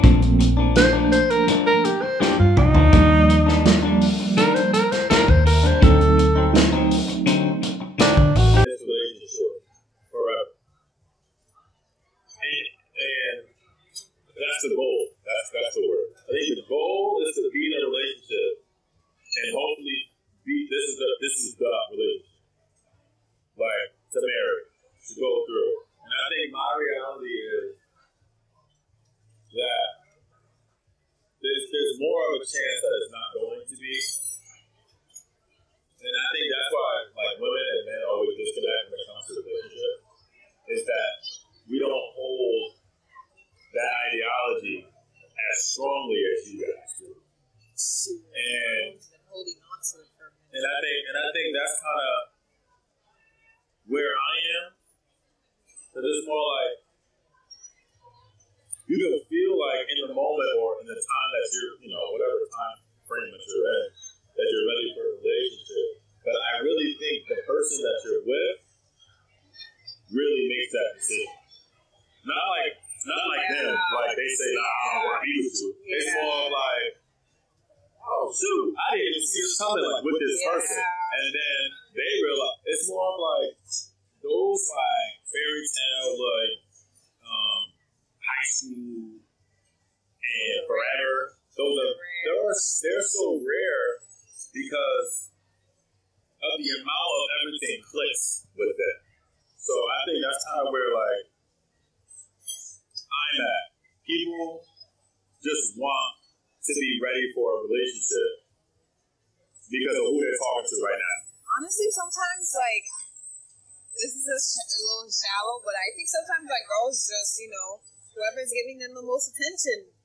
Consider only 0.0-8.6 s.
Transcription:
<<
  \new Staff \with { instrumentName = "Tenor saxophone" } { \time 4/4 \key g \minor \tempo 4 = 83 r4 c''16 r16 c''16 bes'16 r16 bes'16 g'16 c''16 g'16 f'16 ees'8~ | ees'4. r8 bes'16 c''16 bes'16 c''16 bes'16 c''16 bes'16 c''16 | a'4 r2 d'8 fis'16 g'16 | }
  \new Staff \with { instrumentName = "Clean electric guitar" } { \time 4/4 \key g \minor <g, f bes d'>16 r8 <f bes d'>16 r16 <f bes d'>16 r8 <g, f bes d'>16 r8. <g, f bes d'>16 r8 <f bes d'>16 | <ees g bes d'>16 r8 <g bes d'>16 r16 <g bes d'>16 r8 <ees g bes d'>16 r8. <ees g bes d'>16 r8 <g bes d'>16 | <d fis c' ees'>16 r8 <fis c' ees'>16 r16 <fis c' ees'>16 r8 <d fis c' ees'>16 r8. <d fis c' ees'>16 r8 <fis c' ees'>16 | }
  \new Staff \with { instrumentName = "Reed electric piano" } { \time 4/4 \key g \minor <f a bes c'>4 <f a bes d'>4.~ <f a bes d'>16 r4 r16 | <f g bes d''>4 <f g bes d''>4.~ <f g bes d''>16 r4 r16 | <fis a c' ees'>4 <fis a c' ees'>4.~ <fis a c' ees'>16 r4 r16 | }
  \new Staff \with { instrumentName = "Fingered electric bass" } { \clef bass \time 4/4 \key g \minor bes,,2 r4 r16 g,16 c,16 d,16 | ees,2 r4 r16 ees,8. | d,2 r4 r16 d16 a,,8 | }
  \new DrumStaff \with { instrumentName = "Drums" } \drummode { \time 4/4 <hh bd>16 hh16 hh8 <hh sn>8 hh16 hh16 hh8 hh8 sn8 toml16 tomfh16 | <hh bd>8 hh16 sn16 <hh sn>8 hho8 hh16 hh16 hh16 <hh sn>16 <hh sn>16 bd16 hho16 hh16 | <hh bd>16 hh16 hh8 <hh sn>8 hho16 hh16 hh8 hh8 <hh sn>16 bd16 hho8 | }
>>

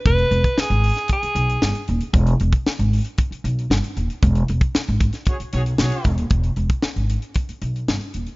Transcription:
<<
  \new Staff \with { instrumentName = "Alto saxophone" } { \time 4/4 \key e \major \tempo 4 = 115 b'4 gis'4 gis'4. r8 | r1 | r1 | r1 | }
  \new Staff \with { instrumentName = "Horn section" } { \time 4/4 \key e \major r1 | r1 | r2 <fis' gis' cis''>16 r16 <fis' gis' cis''>16 r16 <fis' gis' cis''>8. r16 | r1 | }
  \new Staff \with { instrumentName = "Upright bass" } { \clef bass \time 4/4 \key e \major e,,8 e,,16 r8 gis,,8 r8. b,,8 g,,16 r16 dis,,16 r16 | e,,8 e,,16 r8 gis,,8 r8. b,,8 g,,16 r16 dis,,16 r16 | e,,8 e,,16 r8 gis,,8 r8. b,,8 b,,16 r16 e,,16 dis,,16 | e,,8 e,,16 r8 gis,,8 r8. b,,8 g,,16 r16 dis,,16 r16 | }
  \new DrumStaff \with { instrumentName = "Drums" } \drummode { \time 4/4 <hh bd>16 hh16 hh16 <hh bd>16 sn16 hh16 hho16 <hh sn>16 <hh bd>16 hh16 hh16 hh16 sn16 hh16 hh16 hh16 | <hh bd>16 hh16 hh16 <hh bd>16 sn16 hh16 hho16 hh16 <hh bd>16 hh16 hh16 hh16 sn16 hh16 hh16 hh16 | <hh bd>16 hh16 hh16 <hh bd>16 sn16 hh16 <hh bd>16 <hh sn>16 <hh bd>16 hh16 hh16 hh16 sn16 hh16 <hh bd>16 hh16 | <hh bd>16 hh16 hh16 <hh bd>16 sn16 hh16 hh16 hh16 <hh bd>16 hh16 hh16 hh16 sn16 hh16 hh16 hh16 | }
>>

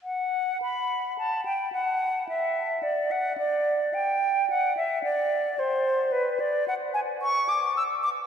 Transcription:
\new Staff \with { instrumentName = "Flute" } { \time 3/4 \key d \major \tempo 4 = 109 fis''4 b''4 a''8 g''8 | fis''4 e''4 d''8 fis''8 | d''4 g''4 fis''8 e''8 | d''4 c''4 b'8 d''8 |
\key d \lydian fis''8 gis''8 cis'''8 d'''8 e'''8 d'''8 | }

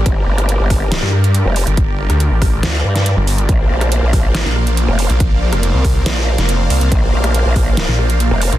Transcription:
<<
  \new Staff \with { instrumentName = "Supersaw synth" } { \time 4/4 \key bes \major \tempo 4 = 140 <g' bes' d''>1~ | <g' bes' d''>1 | <bes bes' c'' d'' f''>1~ | <bes bes' c'' d'' f''>1~ |
<bes bes' c'' d'' f''>1 | }
  \new Staff \with { instrumentName = "Detuned saw bass" } { \clef bass \time 4/4 \key bes \major r2 r16 g,4 r8 g,,16~ | g,,16 g,,8 d,8 a,,8. r4 r16 g,,8. | r2 r16 bes,,4 r8 bes,,16~ | bes,,16 bes,,8 f,,8 c,8. r8. f,,8. c,16 c,16 |
r2 r16 bes,,4 r8 bes,,16 | }
  \new Staff \with { instrumentName = "Wobble bass" } { \clef bass \time 4/4 \key bes \major g,,8 g,,8. g,,4 r4 f,,8 r16 | r2 d,8 g,8. r8. | bes,,8 bes,,8. bes,,4 r4 f,,8 r16 | r2 bes,,8. r4 r16 |
bes,,8 bes,,8. bes,,4 r4 f,,8 r16 | }
  \new DrumStaff \with { instrumentName = "Drums" } \drummode { \time 4/4 <hh bd>8. <hh ss>16 hh8 <hho bd ss>8 <hh sn>8 ss16 hh16 hh8 hho16 hh16 | <hh bd>8. <hh ss>16 hh8 <hho bd ss>8 <hh sn>8. <hh sn>16 hh8 hho16 hh16 | <hh bd>8. <hh ss>16 hh8 <hho bd ss>8 <hh sn>8 ss16 hh16 hh8 hho16 hh16 | <hh bd>8. <hh ss>16 hh8 <hho bd ss>8 <hh sn>8. <hh sn>16 hh8 hho16 hh16 |
<hh bd>8. <hh ss>16 hh8 <hho bd ss>8 <hh sn>8 ss16 hh16 hh8 hho16 hh16 | }
>>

